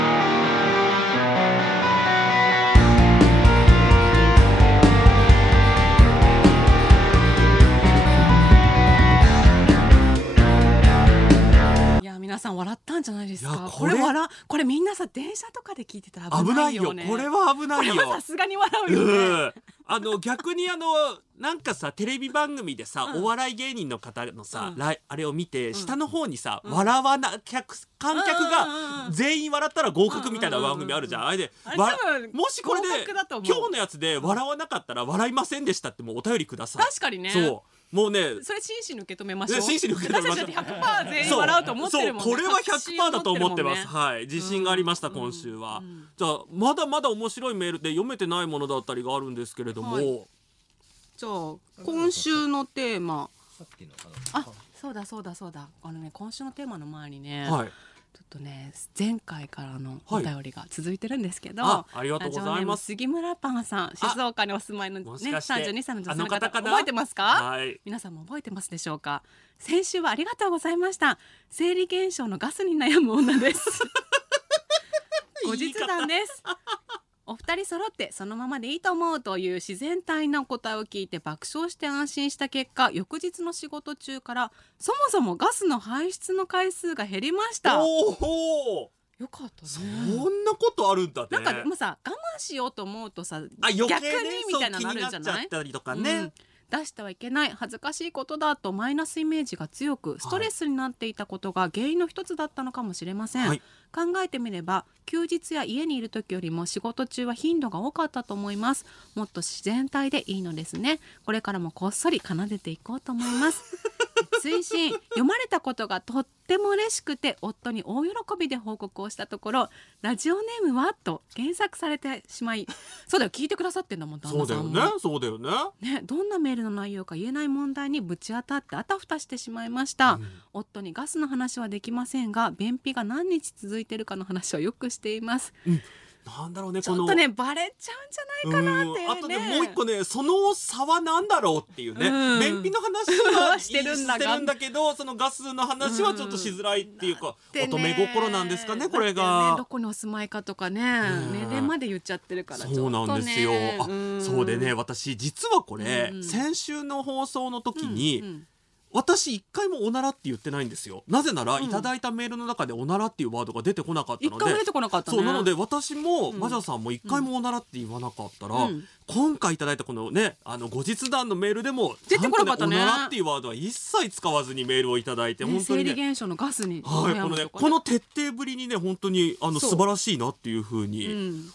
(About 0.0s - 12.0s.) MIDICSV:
0, 0, Header, 1, 4, 480
1, 0, Start_track
1, 0, Tempo, 461538
1, 1184, Time_signature, 7, 3, 24, 8
1, 12477, End_track
2, 0, Start_track
2, 0, Title_t, "Overdriven electric guitar"
2, 0, Program_c, 0, 29
2, 0, Note_on_c, 0, 39, 77
2, 0, Note_on_c, 0, 46, 74
2, 0, Note_on_c, 0, 51, 71
2, 211, Note_on_c, 0, 67, 76
2, 458, Note_on_c, 0, 55, 71
2, 692, Note_off_c, 0, 67, 0
2, 703, Note_off_c, 0, 39, 0
2, 704, Note_on_c, 0, 67, 68
2, 926, Note_off_c, 0, 55, 0
2, 939, Note_off_c, 0, 46, 0
2, 939, Note_on_c, 0, 55, 71
2, 1181, Note_off_c, 0, 55, 0
2, 1182, Note_off_c, 0, 51, 0
2, 1182, Note_on_c, 0, 47, 79
2, 1184, Note_off_c, 0, 67, 0
2, 1410, Note_on_c, 0, 54, 69
2, 1652, Note_on_c, 0, 62, 68
2, 1896, Note_on_c, 0, 71, 75
2, 2141, Note_on_c, 0, 66, 70
2, 2376, Note_off_c, 0, 71, 0
2, 2384, Note_off_c, 0, 47, 0
2, 2389, Note_on_c, 0, 71, 65
2, 2604, Note_off_c, 0, 66, 0
2, 2617, Note_on_c, 0, 66, 69
2, 2618, Note_off_c, 0, 54, 0
2, 2861, Note_off_c, 0, 66, 0
2, 2867, Note_off_c, 0, 71, 0
2, 2870, Note_on_c, 0, 46, 77
2, 3106, Note_on_c, 0, 53, 70
2, 3342, Note_off_c, 0, 62, 0
2, 3346, Note_on_c, 0, 62, 69
2, 3577, Note_on_c, 0, 70, 73
2, 3816, Note_on_c, 0, 65, 74
2, 4056, Note_off_c, 0, 70, 0
2, 4060, Note_on_c, 0, 70, 72
2, 4068, Note_off_c, 0, 46, 0
2, 4285, Note_off_c, 0, 65, 0
2, 4298, Note_on_c, 0, 65, 73
2, 4306, Note_off_c, 0, 53, 0
2, 4537, Note_on_c, 0, 43, 73
2, 4542, Note_off_c, 0, 65, 0
2, 4546, Note_off_c, 0, 62, 0
2, 4783, Note_on_c, 0, 50, 72
2, 5028, Note_on_c, 0, 58, 74
2, 5264, Note_off_c, 0, 70, 0
2, 5269, Note_on_c, 0, 67, 81
2, 5508, Note_on_c, 0, 62, 73
2, 5741, Note_off_c, 0, 43, 0
2, 5745, Note_off_c, 0, 67, 0
2, 5757, Note_on_c, 0, 67, 72
2, 5977, Note_off_c, 0, 62, 0
2, 5984, Note_off_c, 0, 50, 0
2, 5989, Note_on_c, 0, 62, 69
2, 6226, Note_off_c, 0, 58, 0
2, 6227, Note_off_c, 0, 62, 0
2, 6230, Note_on_c, 0, 39, 82
2, 6231, Note_off_c, 0, 67, 0
2, 6472, Note_on_c, 0, 46, 70
2, 6713, Note_on_c, 0, 51, 74
2, 6943, Note_on_c, 0, 67, 80
2, 7192, Note_on_c, 0, 55, 70
2, 7427, Note_off_c, 0, 39, 0
2, 7430, Note_off_c, 0, 67, 0
2, 7443, Note_on_c, 0, 67, 73
2, 7657, Note_off_c, 0, 55, 0
2, 7668, Note_off_c, 0, 46, 0
2, 7669, Note_on_c, 0, 55, 74
2, 7904, Note_on_c, 0, 47, 78
2, 7906, Note_off_c, 0, 55, 0
2, 7908, Note_off_c, 0, 51, 0
2, 7913, Note_off_c, 0, 67, 0
2, 8145, Note_on_c, 0, 54, 75
2, 8378, Note_on_c, 0, 62, 77
2, 8624, Note_on_c, 0, 71, 76
2, 8854, Note_on_c, 0, 66, 73
2, 9089, Note_off_c, 0, 71, 0
2, 9102, Note_on_c, 0, 71, 66
2, 9103, Note_off_c, 0, 47, 0
2, 9325, Note_off_c, 0, 66, 0
2, 9337, Note_on_c, 0, 66, 76
2, 9343, Note_off_c, 0, 54, 0
2, 9569, Note_on_c, 0, 38, 109
2, 9580, Note_off_c, 0, 62, 0
2, 9580, Note_off_c, 0, 66, 0
2, 9582, Note_off_c, 0, 71, 0
2, 9805, Note_off_c, 0, 38, 0
2, 9809, Note_on_c, 0, 41, 107
2, 10047, Note_off_c, 0, 41, 0
2, 10051, Note_on_c, 0, 38, 105
2, 10289, Note_off_c, 0, 38, 0
2, 10296, Note_on_c, 0, 48, 102
2, 10532, Note_off_c, 0, 48, 0
2, 10789, Note_on_c, 0, 46, 94
2, 11253, Note_off_c, 0, 46, 0
2, 11257, Note_on_c, 0, 38, 109
2, 11492, Note_off_c, 0, 38, 0
2, 11506, Note_on_c, 0, 45, 104
2, 11976, Note_off_c, 0, 45, 0
2, 11980, Note_on_c, 0, 38, 100
2, 12477, Note_off_c, 0, 38, 0
2, 12477, End_track
3, 0, Start_track
3, 0, Title_t, "Fingered electric bass"
3, 0, Program_c, 1, 33
3, 2865, Note_on_c, 1, 34, 94
3, 3029, Note_off_c, 1, 34, 0
3, 3108, Note_on_c, 1, 34, 86
3, 3271, Note_off_c, 1, 34, 0
3, 3351, Note_on_c, 1, 34, 94
3, 3513, Note_off_c, 1, 34, 0
3, 3585, Note_on_c, 1, 34, 91
3, 3749, Note_off_c, 1, 34, 0
3, 3826, Note_on_c, 1, 34, 94
3, 3990, Note_off_c, 1, 34, 0
3, 4072, Note_on_c, 1, 29, 88
3, 4234, Note_off_c, 1, 29, 0
3, 4294, Note_on_c, 1, 33, 90
3, 4462, Note_off_c, 1, 33, 0
3, 4543, Note_on_c, 1, 31, 94
3, 4708, Note_off_c, 1, 31, 0
3, 4791, Note_on_c, 1, 31, 83
3, 4953, Note_off_c, 1, 31, 0
3, 5018, Note_on_c, 1, 31, 93
3, 5185, Note_off_c, 1, 31, 0
3, 5257, Note_on_c, 1, 31, 90
3, 5424, Note_off_c, 1, 31, 0
3, 5503, Note_on_c, 1, 31, 92
3, 5668, Note_off_c, 1, 31, 0
3, 5748, Note_on_c, 1, 31, 83
3, 5911, Note_off_c, 1, 31, 0
3, 5996, Note_on_c, 1, 26, 83
3, 6156, Note_off_c, 1, 26, 0
3, 6235, Note_on_c, 1, 27, 101
3, 6396, Note_off_c, 1, 27, 0
3, 6473, Note_on_c, 1, 27, 84
3, 6635, Note_off_c, 1, 27, 0
3, 6721, Note_on_c, 1, 27, 102
3, 6879, Note_off_c, 1, 27, 0
3, 6948, Note_on_c, 1, 27, 84
3, 7111, Note_off_c, 1, 27, 0
3, 7180, Note_on_c, 1, 27, 91
3, 7346, Note_off_c, 1, 27, 0
3, 7429, Note_on_c, 1, 34, 88
3, 7591, Note_off_c, 1, 34, 0
3, 7675, Note_on_c, 1, 34, 87
3, 7836, Note_off_c, 1, 34, 0
3, 7916, Note_on_c, 1, 35, 90
3, 8076, Note_off_c, 1, 35, 0
3, 8137, Note_on_c, 1, 35, 93
3, 8303, Note_off_c, 1, 35, 0
3, 8373, Note_on_c, 1, 35, 95
3, 8540, Note_off_c, 1, 35, 0
3, 8622, Note_on_c, 1, 35, 85
3, 8786, Note_off_c, 1, 35, 0
3, 8857, Note_on_c, 1, 35, 86
3, 9023, Note_off_c, 1, 35, 0
3, 9116, Note_on_c, 1, 35, 92
3, 9275, Note_off_c, 1, 35, 0
3, 9355, Note_on_c, 1, 35, 86
3, 9515, Note_off_c, 1, 35, 0
3, 9589, Note_on_c, 1, 26, 98
3, 9809, Note_off_c, 1, 26, 0
3, 9832, Note_on_c, 1, 29, 88
3, 10051, Note_off_c, 1, 29, 0
3, 10079, Note_on_c, 1, 26, 99
3, 10294, Note_off_c, 1, 26, 0
3, 10305, Note_on_c, 1, 36, 93
3, 10527, Note_off_c, 1, 36, 0
3, 10793, Note_on_c, 1, 34, 96
3, 11234, Note_off_c, 1, 34, 0
3, 11277, Note_on_c, 1, 26, 98
3, 11493, Note_off_c, 1, 26, 0
3, 11515, Note_on_c, 1, 33, 87
3, 11955, Note_off_c, 1, 33, 0
3, 11996, Note_on_c, 1, 26, 95
3, 12477, Note_off_c, 1, 26, 0
3, 12477, End_track
4, 0, Start_track
4, 0, Title_t, "Drums"
4, 2859, Note_on_c, 9, 49, 100
4, 2861, Note_on_c, 9, 54, 84
4, 2863, Note_on_c, 9, 36, 113
4, 2963, Note_off_c, 9, 49, 0
4, 2965, Note_off_c, 9, 54, 0
4, 2967, Note_off_c, 9, 36, 0
4, 3099, Note_on_c, 9, 51, 76
4, 3102, Note_on_c, 9, 36, 80
4, 3203, Note_off_c, 9, 51, 0
4, 3206, Note_off_c, 9, 36, 0
4, 3336, Note_on_c, 9, 51, 107
4, 3338, Note_on_c, 9, 38, 115
4, 3339, Note_on_c, 9, 54, 85
4, 3440, Note_off_c, 9, 51, 0
4, 3442, Note_off_c, 9, 38, 0
4, 3443, Note_off_c, 9, 54, 0
4, 3584, Note_on_c, 9, 36, 82
4, 3586, Note_on_c, 9, 51, 85
4, 3688, Note_off_c, 9, 36, 0
4, 3690, Note_off_c, 9, 51, 0
4, 3696, Note_on_c, 9, 54, 71
4, 3800, Note_off_c, 9, 54, 0
4, 3826, Note_on_c, 9, 36, 115
4, 3833, Note_on_c, 9, 51, 105
4, 3930, Note_off_c, 9, 36, 0
4, 3937, Note_off_c, 9, 51, 0
4, 3951, Note_on_c, 9, 54, 30
4, 4055, Note_off_c, 9, 54, 0
4, 4066, Note_on_c, 9, 36, 75
4, 4067, Note_on_c, 9, 51, 79
4, 4170, Note_off_c, 9, 36, 0
4, 4171, Note_off_c, 9, 51, 0
4, 4171, Note_on_c, 9, 54, 77
4, 4275, Note_off_c, 9, 54, 0
4, 4309, Note_on_c, 9, 51, 83
4, 4413, Note_off_c, 9, 51, 0
4, 4536, Note_on_c, 9, 54, 102
4, 4545, Note_on_c, 9, 36, 108
4, 4547, Note_on_c, 9, 51, 99
4, 4640, Note_off_c, 9, 54, 0
4, 4649, Note_off_c, 9, 36, 0
4, 4651, Note_off_c, 9, 51, 0
4, 4783, Note_on_c, 9, 51, 74
4, 4784, Note_on_c, 9, 36, 74
4, 4887, Note_off_c, 9, 51, 0
4, 4888, Note_off_c, 9, 36, 0
4, 5021, Note_on_c, 9, 51, 101
4, 5023, Note_on_c, 9, 38, 121
4, 5024, Note_on_c, 9, 54, 99
4, 5125, Note_off_c, 9, 51, 0
4, 5127, Note_off_c, 9, 38, 0
4, 5128, Note_off_c, 9, 54, 0
4, 5262, Note_on_c, 9, 36, 86
4, 5263, Note_on_c, 9, 51, 78
4, 5366, Note_off_c, 9, 36, 0
4, 5367, Note_off_c, 9, 51, 0
4, 5392, Note_on_c, 9, 54, 72
4, 5496, Note_off_c, 9, 54, 0
4, 5504, Note_on_c, 9, 36, 115
4, 5505, Note_on_c, 9, 51, 98
4, 5608, Note_off_c, 9, 36, 0
4, 5609, Note_off_c, 9, 51, 0
4, 5622, Note_on_c, 9, 54, 30
4, 5726, Note_off_c, 9, 54, 0
4, 5740, Note_on_c, 9, 51, 69
4, 5745, Note_on_c, 9, 36, 78
4, 5844, Note_off_c, 9, 51, 0
4, 5849, Note_off_c, 9, 36, 0
4, 5858, Note_on_c, 9, 54, 71
4, 5962, Note_off_c, 9, 54, 0
4, 5999, Note_on_c, 9, 51, 71
4, 6001, Note_on_c, 9, 38, 36
4, 6103, Note_off_c, 9, 51, 0
4, 6105, Note_off_c, 9, 38, 0
4, 6213, Note_on_c, 9, 54, 94
4, 6226, Note_on_c, 9, 51, 102
4, 6229, Note_on_c, 9, 36, 115
4, 6317, Note_off_c, 9, 54, 0
4, 6330, Note_off_c, 9, 51, 0
4, 6333, Note_off_c, 9, 36, 0
4, 6467, Note_on_c, 9, 36, 79
4, 6471, Note_on_c, 9, 51, 74
4, 6571, Note_off_c, 9, 36, 0
4, 6575, Note_off_c, 9, 51, 0
4, 6686, Note_on_c, 9, 54, 92
4, 6700, Note_on_c, 9, 51, 97
4, 6702, Note_on_c, 9, 38, 121
4, 6790, Note_off_c, 9, 54, 0
4, 6804, Note_off_c, 9, 51, 0
4, 6806, Note_off_c, 9, 38, 0
4, 6937, Note_on_c, 9, 51, 80
4, 6943, Note_on_c, 9, 36, 82
4, 7041, Note_off_c, 9, 51, 0
4, 7047, Note_off_c, 9, 36, 0
4, 7061, Note_on_c, 9, 54, 74
4, 7165, Note_off_c, 9, 54, 0
4, 7174, Note_on_c, 9, 51, 106
4, 7176, Note_on_c, 9, 38, 37
4, 7182, Note_on_c, 9, 36, 115
4, 7278, Note_off_c, 9, 51, 0
4, 7280, Note_off_c, 9, 38, 0
4, 7286, Note_off_c, 9, 36, 0
4, 7308, Note_on_c, 9, 54, 30
4, 7412, Note_off_c, 9, 54, 0
4, 7421, Note_on_c, 9, 51, 77
4, 7423, Note_on_c, 9, 38, 36
4, 7424, Note_on_c, 9, 36, 79
4, 7525, Note_off_c, 9, 51, 0
4, 7527, Note_off_c, 9, 38, 0
4, 7528, Note_off_c, 9, 36, 0
4, 7541, Note_on_c, 9, 54, 77
4, 7645, Note_off_c, 9, 54, 0
4, 7664, Note_on_c, 9, 51, 85
4, 7667, Note_on_c, 9, 38, 38
4, 7768, Note_off_c, 9, 51, 0
4, 7771, Note_off_c, 9, 38, 0
4, 7905, Note_on_c, 9, 54, 96
4, 7907, Note_on_c, 9, 36, 115
4, 7907, Note_on_c, 9, 51, 111
4, 8009, Note_off_c, 9, 54, 0
4, 8011, Note_off_c, 9, 36, 0
4, 8011, Note_off_c, 9, 51, 0
4, 8161, Note_on_c, 9, 38, 66
4, 8265, Note_off_c, 9, 38, 0
4, 8269, Note_on_c, 9, 38, 59
4, 8271, Note_on_c, 9, 54, 30
4, 8373, Note_off_c, 9, 38, 0
4, 8375, Note_off_c, 9, 54, 0
4, 8382, Note_on_c, 9, 54, 97
4, 8486, Note_off_c, 9, 54, 0
4, 8508, Note_on_c, 9, 48, 63
4, 8612, Note_off_c, 9, 48, 0
4, 8624, Note_on_c, 9, 48, 89
4, 8728, Note_off_c, 9, 48, 0
4, 8735, Note_on_c, 9, 54, 72
4, 8839, Note_off_c, 9, 54, 0
4, 8852, Note_on_c, 9, 47, 93
4, 8861, Note_on_c, 9, 36, 115
4, 8956, Note_off_c, 9, 47, 0
4, 8965, Note_off_c, 9, 36, 0
4, 8983, Note_on_c, 9, 45, 84
4, 9087, Note_off_c, 9, 45, 0
4, 9220, Note_on_c, 9, 54, 75
4, 9231, Note_on_c, 9, 43, 91
4, 9324, Note_off_c, 9, 54, 0
4, 9335, Note_off_c, 9, 43, 0
4, 9343, Note_on_c, 9, 54, 28
4, 9348, Note_on_c, 9, 43, 105
4, 9447, Note_off_c, 9, 54, 0
4, 9452, Note_off_c, 9, 43, 0
4, 9478, Note_on_c, 9, 43, 92
4, 9579, Note_on_c, 9, 54, 91
4, 9582, Note_off_c, 9, 43, 0
4, 9590, Note_on_c, 9, 36, 103
4, 9594, Note_on_c, 9, 49, 118
4, 9683, Note_off_c, 9, 54, 0
4, 9694, Note_off_c, 9, 36, 0
4, 9698, Note_off_c, 9, 49, 0
4, 9831, Note_on_c, 9, 36, 106
4, 9837, Note_on_c, 9, 51, 70
4, 9935, Note_off_c, 9, 36, 0
4, 9941, Note_off_c, 9, 51, 0
4, 10062, Note_on_c, 9, 54, 82
4, 10074, Note_on_c, 9, 51, 94
4, 10076, Note_on_c, 9, 38, 116
4, 10166, Note_off_c, 9, 54, 0
4, 10178, Note_off_c, 9, 51, 0
4, 10180, Note_off_c, 9, 38, 0
4, 10311, Note_on_c, 9, 36, 114
4, 10321, Note_on_c, 9, 51, 82
4, 10323, Note_on_c, 9, 38, 38
4, 10415, Note_off_c, 9, 36, 0
4, 10419, Note_on_c, 9, 54, 70
4, 10425, Note_off_c, 9, 51, 0
4, 10427, Note_off_c, 9, 38, 0
4, 10523, Note_off_c, 9, 54, 0
4, 10560, Note_on_c, 9, 51, 109
4, 10664, Note_off_c, 9, 51, 0
4, 10669, Note_on_c, 9, 54, 27
4, 10773, Note_off_c, 9, 54, 0
4, 10791, Note_on_c, 9, 36, 103
4, 10797, Note_on_c, 9, 51, 73
4, 10800, Note_on_c, 9, 38, 34
4, 10895, Note_off_c, 9, 36, 0
4, 10901, Note_off_c, 9, 51, 0
4, 10904, Note_off_c, 9, 38, 0
4, 10909, Note_on_c, 9, 54, 76
4, 11013, Note_off_c, 9, 54, 0
4, 11035, Note_on_c, 9, 51, 82
4, 11139, Note_off_c, 9, 51, 0
4, 11265, Note_on_c, 9, 54, 97
4, 11272, Note_on_c, 9, 36, 109
4, 11276, Note_on_c, 9, 51, 103
4, 11369, Note_off_c, 9, 54, 0
4, 11376, Note_off_c, 9, 36, 0
4, 11380, Note_off_c, 9, 51, 0
4, 11512, Note_on_c, 9, 36, 105
4, 11521, Note_on_c, 9, 51, 79
4, 11616, Note_off_c, 9, 36, 0
4, 11625, Note_off_c, 9, 51, 0
4, 11751, Note_on_c, 9, 54, 92
4, 11755, Note_on_c, 9, 51, 105
4, 11757, Note_on_c, 9, 38, 121
4, 11855, Note_off_c, 9, 54, 0
4, 11859, Note_off_c, 9, 51, 0
4, 11861, Note_off_c, 9, 38, 0
4, 11991, Note_on_c, 9, 36, 108
4, 12000, Note_on_c, 9, 51, 81
4, 12095, Note_off_c, 9, 36, 0
4, 12104, Note_off_c, 9, 51, 0
4, 12114, Note_on_c, 9, 54, 72
4, 12218, Note_off_c, 9, 54, 0
4, 12231, Note_on_c, 9, 51, 104
4, 12335, Note_off_c, 9, 51, 0
4, 12364, Note_on_c, 9, 54, 28
4, 12468, Note_off_c, 9, 54, 0
4, 12477, End_track
0, 0, End_of_file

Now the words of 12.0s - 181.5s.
いや皆さん笑ったんじゃないですいやかこれこれ笑これみんなさ電車とかで聞いてたら危な危ないいよ。よねこれは危ないよ。これはさすがに笑うようねんあの逆にあのなんかさテレビ番組でさ、お笑い芸人の方のさ、うん。ライあれを見て、下の方にさ、笑わな客観客が全員笑ったら合格みたいな番組あるじゃん、あれでわもしこれで今日のやつで笑わなかったら笑いませんでしたってもうお便りください。確かにね。そうもうねそれ真摯に受け止めましょう。ね真摯に受け止めましょう。私たち100%全員笑うと思ってるもんね。そうそうこれは100%だと思ってます、確信を持はい。自信がありました、今週は、じゃあまだまだ面白いメールで読めてないものだったりがあるんですけれども、はい。じゃあ今週のテーマ。あそうだそうだそうだ。あのね今週のテーマの前にね、はいちょっとね前回からのお便りが続いてるんですけど、あありがとうございます。杉村パンさん静岡にお住まいのねもしかして32歳の女性の方覚えてますか、はい。皆さんも覚えてますでしょうか？先週はありがとうございました。生理現象のガスに悩む女です。後日談ですお二人揃ってそのままでいいと思うという自然体な答えを聞いて爆笑して安心した結果翌日の仕事中からそもそもガスの排出の回数が減りました。おおよかったそねんなことあるんだね。なんかもうさ我慢しようと思うとさあ逆にみたいなのあるんじゃそう気になっちゃないったりとかね、うん出してはいけない恥ずかしいことだとマイナスイメージが強くストレスになっていたことが原因の一つだったのかもしれません、はい。考えてみれば休日や家にいる時よりも仕事中は頻度が多かったと思います。もっと自然体でいいのですね。これからもこっそり奏でていこうと思います追伸読まれたことがとっても嬉しくて夫に大喜びで報告をしたところラジオネームは？と検索されてしまいそうだよ聞いてくださってんだもん旦 そうだよ那さんもね。そうだよね。ね、どんなメールの内容か言えない問題にぶち当たってあたふたしてしまいました、夫にガスの話はできませんが便秘が何日続いてるかの話はよくしていますなんだろうねちょっとねバレちゃうんじゃないかなっていうね。うん。あとねもう一個ねその差はなんだろうっていうね、うん。便秘の話はしてるんだ るんだけどそのガスの話はちょっとしづらいっていうか、でね。乙女心なんですかねこれだってねが。ど。こにお住まいかとかね。ん。年齢まで言っちゃってるからそうなんですよ。あ、そうでね、ね私実はこれ、うん。先週の放送の時に、うんうん私一回もおならって言ってないんですよ。なぜなら、いただいたメールの中でおならっていうワードが出てこなかったので。一回も出てこなかったねそう、なので私も、うんマジャさんも一回もおならって言わなかったら、うん今回いただいたこのね、あの、後日談のメールでも、出てこなかったね。ちゃんとおならっていうワードは一切使わずにメールをいただいて、ね本当生にね。理現象のガスにはい、このね、この徹底ぶりにね、本当に、あの、素晴らしいなっていうふううにん。